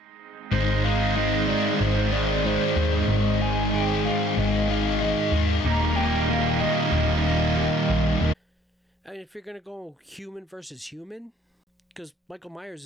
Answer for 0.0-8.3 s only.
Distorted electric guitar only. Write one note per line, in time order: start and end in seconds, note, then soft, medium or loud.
0.51 1.15 G#2 medium
0.51 0.85 D#3 medium
0.51 0.84 G#3 medium
0.84 1.16 D#3 medium
0.84 1.18 G#3 medium
1.16 1.79 G#2 medium
1.16 1.49 D#3 medium
1.16 1.47 G#3 medium
1.47 1.80 D#3 medium
1.47 1.81 G#3 medium
1.80 2.43 G#2 medium
1.80 2.14 D#3 medium
1.80 2.11 G#3 medium
2.12 2.44 D#3 soft
2.12 2.46 G#3 medium
2.44 3.06 G#2 medium
2.44 2.77 D#3 medium
2.44 2.74 G#3 medium
2.76 3.08 D#3 medium
2.76 3.09 G#3 medium
3.08 3.70 G#2 medium
3.08 3.41 D#3 medium
3.08 3.38 G#3 medium
3.40 3.72 D#3 medium
3.40 3.73 G#3 medium
3.72 4.35 G#2 medium
3.72 4.05 D#3 medium
3.72 4.03 G#3 medium
4.04 4.37 D#3 medium
4.04 4.38 G#3 medium
4.36 5.00 G#2 medium
4.36 4.70 D#3 medium
4.36 4.67 G#3 medium
4.69 5.02 D#3 medium
4.69 5.03 G#3 medium
5.01 5.63 G#2 medium
5.01 5.35 D#3 medium
5.01 5.33 G#3 medium
5.34 5.65 D#3 medium
5.34 5.63 G#3 medium
5.66 6.28 D#2 medium
5.66 5.99 A#2 medium
5.66 5.97 D#3 medium
5.97 6.29 A#2 medium
5.97 6.31 D#3 medium
6.29 6.92 D#2 medium
6.29 6.62 A#2 medium
6.29 6.60 D#3 medium
6.61 6.92 A#2 medium
6.61 6.94 D#3 medium
6.92 7.54 D#2 medium
6.92 7.27 A#2 medium
6.92 7.23 D#3 loud
7.25 7.56 A#2 medium
7.25 7.57 D#3 medium
7.55 8.18 D#2 medium
7.55 7.89 A#2 medium
7.55 7.86 D#3 medium
7.87 8.20 A#2 medium
7.87 8.21 D#3 medium
8.19 8.34 D#2 medium
8.19 8.34 A#2 loud
8.19 8.34 D#3 loud